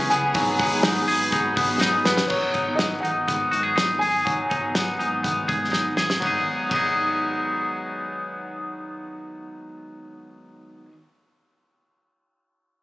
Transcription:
Already playing: string machine C#3 B3 E4, clean electric guitar E3 B3 C#4 G#4, transistor combo organ C#4 E4 G#4 B4, steel-string acoustic guitar B4
0.00 steel-string acoustic guitar B3 E4
0.10 picked electric bass C#2, clean electric guitar B3, violin section G#4, upright piano G#5, hi-hat pedal, open hi-hat
0.33 picked electric bass G#1, steel-string acoustic guitar F#3 B3 D#4 G#4, clean electric guitar F#3, string machine G#3 F#4 B4, transistor combo organ D#4 F#4 G#4 B4, kick, hi-hat pedal, open hi-hat
0.59 clean electric guitar B3, kick, hi-hat pedal, open hi-hat
0.71 steel-string acoustic guitar F#3 B3 D#4 G#4
0.83 picked electric bass G#1, clean electric guitar D#4, snare, hi-hat pedal, open hi-hat
0.95 steel-string acoustic guitar F#3 B3 D#4 G#4
1.07 picked electric bass G#1, clean electric guitar G#4, hi-hat pedal, open hi-hat
1.31 picked electric bass G#1, steel-string acoustic guitar F#3 B3 D#4 G#4, clean electric guitar D#4, kick, hi-hat pedal, open hi-hat
1.56 picked electric bass G#1, clean electric guitar B3, kick, hi-hat pedal, open hi-hat
1.67 steel-string acoustic guitar F#3 B3 D#4 G#4
1.81 picked electric bass G#1, clean electric guitar D#4, snare
1.92 steel-string acoustic guitar F#3 B3 D#4 G#4
2.04 picked electric bass G#1, clean electric guitar B3, upright piano B4, snare
2.17 snare
2.27 picked electric bass G#1, clean electric guitar F#3, steel-string acoustic guitar F#3 B3 D#4, upright piano C#5, kick, crash
2.32 steel-string acoustic guitar G#4
2.54 picked electric bass G#1, clean electric guitar D#4, kick, closed hi-hat
2.66 steel-string acoustic guitar F#3 B3 D#4 G#4
2.75 clean electric guitar B3, upright piano D#5, snare, closed hi-hat
2.80 picked electric bass G#1
3.00 steel-string acoustic guitar G#2 D#3, clean electric guitar D#4, upright piano F#5
3.04 picked electric bass G#1, steel-string acoustic guitar F#3 B3 D#4 G#4, closed hi-hat
3.28 picked electric bass G#1, steel-string acoustic guitar G#2 D#3 F#3 B3 D#4 G#4, clean electric guitar B3, kick, closed hi-hat
3.51 steel-string acoustic guitar G#2 D#3 F#3 B3 D#4 G#4, picked electric bass G#2, clean electric guitar F#4, closed hi-hat
3.63 clean electric guitar G#4
3.76 picked electric bass G#1, clean electric guitar D#4, snare, closed hi-hat
3.99 picked electric bass G#1, steel-string acoustic guitar F#3 B3, clean electric guitar G#4, upright piano G#5, open hi-hat
4.03 steel-string acoustic guitar D#4
4.24 picked electric bass G#1, steel-string acoustic guitar F#3 B3 D#4 G#4, clean electric guitar F#3, kick, closed hi-hat
4.50 picked electric bass G#1, clean electric guitar D#4, kick, closed hi-hat
4.63 steel-string acoustic guitar F#3 B3 D#4 G#4
4.75 picked electric bass G#1, clean electric guitar B3, snare, closed hi-hat
4.99 picked electric bass G#1, steel-string acoustic guitar G#2 D#3 F#3 B3 D#4 G#4, clean electric guitar D#4, closed hi-hat
5.23 picked electric bass G#1, steel-string acoustic guitar G#2 D#3 F#3 B3 D#4 G#4, clean electric guitar B3, kick, closed hi-hat
5.48 steel-string acoustic guitar G#2 D#3 F#3 B3 D#4 G#4, picked electric bass G#2, clean electric guitar G#4, kick, closed hi-hat
5.71 picked electric bass G#1, clean electric guitar D#4, snare
5.97 picked electric bass G#1, steel-string acoustic guitar F#3 B3 D#4 G#4, clean electric guitar G#4, snare
6.10 snare
6.20 picked electric bass G#1, steel-string acoustic guitar G#2 D#3, clean electric guitar F#3 B3, kick, ride
6.25 steel-string acoustic guitar F#3 B3, clean electric guitar D#4 G#4
6.30 steel-string acoustic guitar D#4 G#4
6.68 picked electric bass G#1, steel-string acoustic guitar G#2 D#3, clean electric guitar F#3, kick, ride
6.72 steel-string acoustic guitar F#3, clean electric guitar B3 D#4 G#4
6.76 steel-string acoustic guitar B3 D#4
6.81 steel-string acoustic guitar G#4

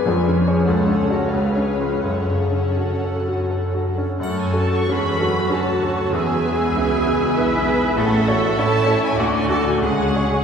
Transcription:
Already playing: violin section G#5
0.04 grand piano F2, cello section F2, viola section C#4 G#4, clarinet F4, violin section C#5
0.27 grand piano C#4
0.47 grand piano G#4 C#5
0.67 grand piano C#2, cello section C#2, viola section A4, clarinet A4, violin section F#5
0.88 grand piano C#4
1.10 grand piano F#4 C#5
1.30 grand piano C#2, clarinet G#4, viola section B4, violin section F5
1.56 grand piano C#4
1.80 grand piano F4 B4
2.03 grand piano F#2, cello section F#2, clarinet G#4, viola section A4, violin section F#5
2.29 grand piano C#3
2.52 grand piano C#4
2.77 grand piano F#4, clarinet F#4
3.04 grand piano A4
3.28 grand piano F#4
3.50 grand piano A4
3.74 grand piano F#4
3.98 grand piano C#4
4.20 grand piano F#2, double bass section F#2, french horn section F#3 C#4, viola section A3 F#4, cor anglais F#4, cello section A4, violin section A4 C#5 F#5, flute section C#6, triangle
4.24 clarinet C#4
4.41 violin section G#5
4.53 grand piano F#4 A4
4.57 violin section A5
4.74 violin section C#6
4.88 double bass section E2, viola section G#3, grand piano C#4 F#4 A4, cello section G#4, violin section B4 C#5 B5
5.19 viola section F#3, grand piano F#4 A4
5.49 double bass section D2, grand piano C#4 F#4 A4, cello section F#4, viola section F#4, violin section C#5 A5
5.82 grand piano F#4 A4, violin section C#5
6.11 double bass section E2, grand piano E2, viola section G#3, french horn section B3, cello section G#4, cor anglais G#4, violin section B4 E5 G#5, flute section E6
6.15 french horn section G#3, clarinet B3
6.43 cello section G#4, grand piano G#4 B4
6.74 double bass section C#2, viola section C#4, violin section E4 E5, grand piano E4 G#4 B4
7.06 viola section B3, grand piano G#4 B4
7.36 double bass section B1, viola section E4, grand piano E4 G#4 B4, violin section G#4 E5, cello section B4
7.68 grand piano G#4 B4
7.96 double bass section A1, grand piano A2, viola section A3 C#4, clarinet A3, cello section A4, cor anglais A4, violin section A4 E5 F#5, flute section C#6
8.00 french horn section A3 C#4
8.27 viola section F#4, grand piano A4 C#5
8.58 double bass section A2, clarinet A3, grand piano E4 A4 C#5, cello section E4, viola section E4, cor anglais A4, violin section C#5 E5 A5, flute section C#6
8.86 grand piano A4 C#5
9.03 violin section G#5
9.16 double bass section D2, grand piano D2, french horn section D4, cello section F#4, cor anglais A4, violin section D5 F#5, flute section D6
9.20 viola section A3 F#4, clarinet A3
9.34 violin section G#5
9.49 grand piano F#4 A4, violin section A5
9.67 violin section G#5
9.80 double bass section C#2, grand piano C#2, french horn section G#3 C#4, violin section G#4 C#5 F#5, cello section G#4, cor anglais G#4, flute section C#6
9.84 viola section C#4 G#4, clarinet C#4
10.14 grand piano G#4 C#5

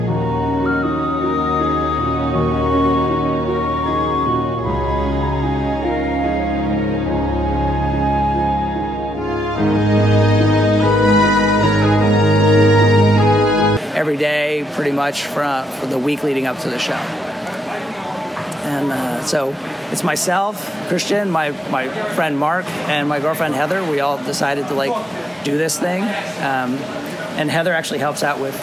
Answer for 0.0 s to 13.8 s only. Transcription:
Already playing: harp A#2 F3 A#3 F4 G#4, grand piano F3 F4 G#4
0.06 double bass section D#2, grand piano D#2, harp D#3, french horn section F#3 C#4, viola section C#4, violin section D#4 F#4, cello section F#4, flute A#5
0.46 harp A#3, grand piano C#4
0.66 flute F6
0.83 grand piano D#4, flute D#6
1.21 harp F#4, grand piano F#4, cello section A#4
1.59 grand piano D#4, harp D#4, cello section G#4
1.96 grand piano A#2, harp C#4, cello section F#4
2.33 grand piano D#2, harp D#3, flute C#6
2.71 harp A#3, grand piano C#4
3.09 grand piano D#4
3.46 harp F#4, grand piano F#4, cello section A#4, flute C#6
3.84 harp D#4, grand piano D#4, cello section G#4
4.24 grand piano A#2, harp C#4, cello section F#4
4.63 double bass section C#2, grand piano C#2, harp C#3, viola section C#4, french horn section D#4, violin section D#4 F4, cello section G#4, flute B5
5.04 harp G#3, grand piano C#4
5.23 flute A#5
5.43 harp D#4, grand piano D#4, flute G#5
5.82 french horn section F3, harp F4, grand piano F4, cello section A#4, flute F5
6.23 harp D#4, grand piano D#4, cello section G#4
6.63 grand piano G#2, harp C#4, cello section A#4
7.06 grand piano C#2, harp C#3, cello section G#4, flute G#5
7.49 harp G#3, grand piano C#4
7.91 harp D#4, grand piano D#4
8.32 french horn section F3, harp F4, grand piano F4
8.75 french horn section D#3, grand piano D#4, harp D#4
9.15 grand piano G#2, french horn section G#3, harp C#4, oboe F4, clarinet F4, violin section F4 F5, flute G#4
9.56 double bass section G#1, cello section G#2, grand piano G#2, harp G#2, viola section D#3 B3, french horn section G#3 D#4, oboe D#4, clarinet D#4, violin section D#4 D#5, flute G#4
9.76 harp D#3, viola section G#3 D#4
9.98 viola section D#3 B3, harp B3, grand piano B3
10.19 viola section G#3 D#4, harp D#4
10.40 viola section D#3 B3, grand piano D#4, harp G#4
10.61 viola section G#3 D#4
10.81 double bass section G#1, cello section G#2, viola section D#3 B3, grand piano G#4, oboe B4, violin section B4 B5, clarinet B4, flute D#5, harp D#5
11.01 viola section G#3 D#4, harp G#5
11.22 viola section D#3 B3, grand piano D#4, harp D#5
11.41 viola section G#3 D#4
11.61 viola section D#3 B3, grand piano D#3, harp G#4, oboe A#4, clarinet A#4, violin section A#4 A#5, flute C#5
11.81 viola section G#3 D#4, harp D#4, clarinet G#4, oboe G#4, violin section G#4 G#5, flute B4
11.99 double bass section G#1, cello section G#2, grand piano G#2, harp G#2, viola section D#3 B3, clarinet A#4, oboe A#4, violin section A#4 A#5, flute C#5
12.19 harp D#3, viola section G#3 D#4
12.40 viola section D#3 B3, grand piano B3, harp B3
12.59 viola section G#3 D#4, harp D#4
12.78 viola section D#3 B3, grand piano D#4, harp G#4
12.98 viola section G#3 D#4
13.18 double bass section G#1, cello section G#2, viola section D#3 B3, violin section G#4 G#5, clarinet G#4, oboe G#4, grand piano G#4, flute B4, harp D#5
13.37 viola section G#3 D#4, harp G#5
13.57 viola section D#3 B3, grand piano D#4

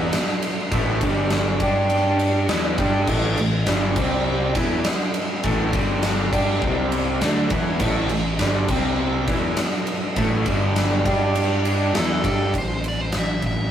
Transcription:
Already playing: picked electric bass E2, overdriven electric guitar E3 B3 E4, tonewheel organ A4 E5 C6
0.13 snare, ride
0.29 snare
0.42 ride
0.71 picked electric bass A1, overdriven electric guitar A2 E3 A3, kick, ride
1.01 picked electric bass G1, overdriven electric guitar G2 D3 G3, tonewheel organ G4 D5 D6, kick, ride
1.30 snare, ride
1.59 picked electric bass G2, overdriven electric guitar G3 D4 G4, kick, ride
1.90 ride
2.19 ride
2.49 picked electric bass E2, overdriven electric guitar E3 B3 E4, tonewheel organ A4 E5 C6, snare, ride
2.78 picked electric bass G2, overdriven electric guitar G3 D4 G4, kick, ride
3.07 picked electric bass A1, overdriven electric guitar A2 E3 A3, kick, crash
3.37 picked electric bass A1, overdriven electric guitar A2 E3, ride
3.66 picked electric bass G1, overdriven electric guitar G2 D3 G3, snare, ride
3.96 picked electric bass C2, overdriven electric guitar C3 G3 C4, tonewheel organ G4 C5, kick, crash
4.55 picked electric bass E2, overdriven electric guitar E3 B3 E4, tonewheel organ A4 E5, kick, ride
4.84 snare, ride
5.00 snare
5.14 ride
5.43 picked electric bass A1, overdriven electric guitar A2 E3 A3, kick, ride
5.73 picked electric bass G1, overdriven electric guitar G2 D3 G3, tonewheel organ G4 D5 D6, kick, ride
6.03 snare, ride
6.32 picked electric bass G2, overdriven electric guitar G3 D4 G4, tonewheel organ A4 E5 C6, kick, crash
6.61 picked electric bass C2, overdriven electric guitar C3 G3 C4, tonewheel organ G4 C5, kick
6.92 ride
7.21 picked electric bass D2, overdriven electric guitar D3 A3 D4, tonewheel organ A4 E5, snare, ride
7.50 picked electric bass E2, overdriven electric guitar E3 B3 E4, kick, ride
7.80 picked electric bass A1, overdriven electric guitar A2 E3 A3, kick, crash
8.09 picked electric bass A1, overdriven electric guitar A2 E3, ride
8.39 picked electric bass G1, overdriven electric guitar G2 D3 G3, snare, ride
8.68 picked electric bass C2, overdriven electric guitar C3 G3 C4, tonewheel organ G4 C5, kick, crash
9.27 picked electric bass E2, overdriven electric guitar E3 B3 E4, tonewheel organ A4 E5 C6, kick, ride
9.57 snare, ride
9.73 snare
9.87 ride
10.16 picked electric bass A1, overdriven electric guitar A2 E3 A3, kick, ride
10.46 picked electric bass G1, overdriven electric guitar G2 D3 G3, tonewheel organ G4 D5 D6, kick, ride
10.76 snare, ride
11.05 picked electric bass G2, overdriven electric guitar G3 D4 G4, kick, ride
11.35 ride
11.65 ride
11.93 picked electric bass E2, overdriven electric guitar E3 B3 E4, tonewheel organ A4 E5 C6, snare, ride
11.98 lead electric guitar A4
12.23 picked electric bass G2, overdriven electric guitar G3 D4 G4, lead electric guitar A4, kick, ride
12.54 picked electric bass A1, kick, ride
12.58 lead electric guitar C5
12.84 ride
12.88 lead electric guitar D5
13.01 lead electric guitar C5
13.11 picked electric bass A1, snare, ride
13.17 lead electric guitar E5
13.42 picked electric bass A1, lead electric guitar E5, kick, ride

